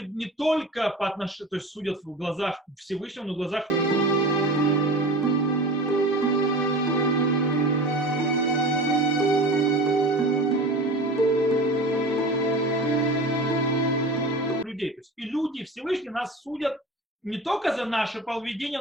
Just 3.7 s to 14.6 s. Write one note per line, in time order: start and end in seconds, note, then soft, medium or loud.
3.70 3.88 E3 medium
3.70 3.88 C4 medium
3.70 3.90 C4 medium
3.70 5.18 G4 medium
3.90 5.20 D3 medium
3.90 5.20 G3 medium
3.90 5.21 B3 medium
3.90 4.56 E4 medium
4.56 5.22 D4 medium
5.22 10.48 D3 medium
5.22 10.48 B3 medium
5.22 5.89 B3 medium
5.22 7.84 G4 medium
5.89 6.22 G4 medium
6.22 6.88 B3 medium
6.87 7.54 E4 medium
7.53 8.20 D4 medium
7.88 10.50 F#5 medium
8.20 8.86 E4 medium
8.87 9.20 D4 medium
9.20 9.53 G4 medium
9.53 9.86 D4 medium
9.86 10.19 G4 medium
10.19 10.52 B3 medium
10.51 14.63 C3 medium
10.51 14.63 A3 medium
10.51 11.18 C4 medium
10.51 14.63 E4 medium
11.18 11.51 A4 medium
11.51 12.18 C4 medium
12.18 12.84 E4 medium
12.84 13.50 D4 medium
13.50 14.17 E4 medium
14.17 14.50 C4 medium
14.50 14.63 F#4 medium